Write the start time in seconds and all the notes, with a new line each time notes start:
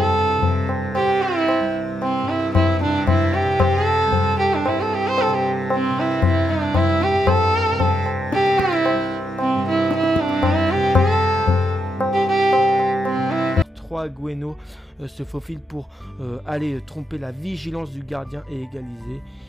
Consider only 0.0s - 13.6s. Already playing: C2 G2 C3 G#4
0.03 A4
0.38 C3
0.42 tabla tin, tabla ge
0.69 tabla na
0.95 G4, tabla na
1.01 C3
1.22 E4
1.49 tabla na
1.60 C2
2.02 C4, tabla na
2.23 G2
2.29 E4
2.54 E4, tabla na, tabla ge
2.81 C3 D4, tabla te
3.07 E4, tabla na, tabla ge
3.33 G4, tabla te
3.44 C3
3.60 G4, tabla na, tabla ge
3.85 A4
4.07 C2
4.12 tabla tin, tabla ge
4.39 G4
4.54 D4
4.66 G2 E4, tabla na
4.81 A4
4.94 G4
5.07 C5
5.18 A4, tabla na
5.28 C3 A4
5.34 G4
5.70 C4, tabla na
5.90 C3
5.99 E4
6.22 E4, tabla na, tabla ge
6.49 C2 D4, tabla te
6.74 E4, tabla na, tabla ge
7.01 G4, tabla te
7.11 G2
7.27 A4, tabla na, tabla ge
7.71 C3
7.80 tabla tin, tabla ge
8.06 tabla na
8.32 C3 G4, tabla te
8.46 tabla te
8.59 E4, tabla ke
8.73 tabla te
8.86 tabla na
8.93 C2
9.39 C4, tabla na
9.55 G2
9.68 E4
9.91 tabla te
9.95 E4
10.03 tabla te
10.15 C3, tabla ke
10.20 D4
10.29 tabla te
10.43 E4, tabla na, tabla ge
10.69 G4, tabla te
10.76 C3
10.95 A4, tabla na, tabla ge
11.36 C2
11.47 tabla tin, tabla ge
11.97 G2, tabla na
12.13 G4
12.28 G4
12.53 C3, tabla na
12.79 tabla na
13.05 C4, tabla na
13.18 C3
13.31 E4
13.56 E4, tabla tin, tabla ge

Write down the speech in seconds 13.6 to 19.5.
Gueno se faufile pour aller tromper la vigilance du gardien et égaliser.